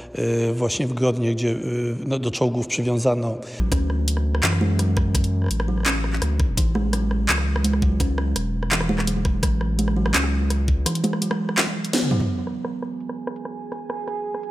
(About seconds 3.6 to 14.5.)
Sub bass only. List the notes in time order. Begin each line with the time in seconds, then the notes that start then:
Already playing: A1
3.72 D2
4.43 F#2
5.50 A1
6.22 D2
6.57 A1
7.29 C#2
8.36 E1
9.43 A1
10.14 C#2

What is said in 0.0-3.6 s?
y, właśnie w Grodnie, gdzie y, no, do czołgów przywiązano